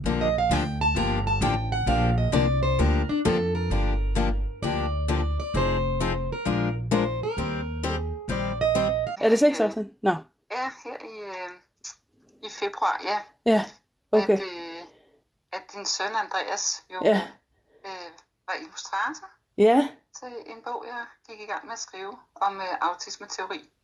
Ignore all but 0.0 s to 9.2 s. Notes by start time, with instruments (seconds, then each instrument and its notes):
0.04 upright bass A#1, steel-string acoustic guitar D3 F3 A#3 D4 G4
0.21 steel-string acoustic guitar D#5
0.38 steel-string acoustic guitar F5
0.49 upright bass D2, steel-string acoustic guitar D3 F3 A#3 D4 G4 G5
0.81 steel-string acoustic guitar A5
0.95 upright bass G1, steel-string acoustic guitar D3 F3 A#3 D4 G4 A#5
1.27 steel-string acoustic guitar A5
1.41 upright bass A1, steel-string acoustic guitar D3 F3 A#3 D4 G4 G5
1.72 steel-string acoustic guitar F#5
1.86 upright bass A#1, steel-string acoustic guitar D3 F3 A#3 D4 G4 F5
2.18 steel-string acoustic guitar D#5
2.32 upright bass C2, steel-string acoustic guitar D3 F3 A#3 D4 G4 D5
2.63 steel-string acoustic guitar C5
2.79 upright bass D2, steel-string acoustic guitar D3 F3 A#3 D4 G4 A#4
3.09 steel-string acoustic guitar D4, muted upright bass stroke
3.25 upright bass F2, steel-string acoustic guitar D3 F3 A#3 D4 G4 A4
3.55 steel-string acoustic guitar A#4
3.70 upright bass G1, steel-string acoustic guitar D3 F3 A#3 D4 G4
4.15 steel-string acoustic guitar D3 F3 A#3 D4 G4
4.62 upright bass D2, steel-string acoustic guitar D3 F3 A#3 D4 G4 D5
5.08 steel-string acoustic guitar D3 F3 A#3 D4 G4 D5
5.40 steel-string acoustic guitar D5
5.54 upright bass F1, steel-string acoustic guitar F3 C4 D#4 G#4 C5
6.00 steel-string acoustic guitar F3 C4 D#4 G#4
6.32 steel-string acoustic guitar A#4
6.45 upright bass A#1, steel-string acoustic guitar F3 G#3 D4 F4 A#4
6.91 steel-string acoustic guitar F3 G#3 D4 F4 A#4 C5
7.23 steel-string acoustic guitar A#4
7.37 upright bass D#2, steel-string acoustic guitar D#3 G3 C4 G4 C5
7.83 steel-string acoustic guitar D#3 G3 C4 G4 C5
7.94 steel-string acoustic guitar G#4
8.28 upright bass A#1, steel-string acoustic guitar D#3 G3 C4 G4 C5 D5
8.61 steel-string acoustic guitar D#5
8.75 steel-string acoustic guitar D#3 G3 C4 G4 C5
9.07 steel-string acoustic guitar F5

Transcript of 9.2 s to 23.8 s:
Er det seks år siden? Nå, Ja, her i, øh, i februar, ja. ja, okay. At, øh, at din søn Andreas jo Ja. øh, var illustrator Ja, til en bog, jeg gik i gang med at skrive om øh, autismeteori.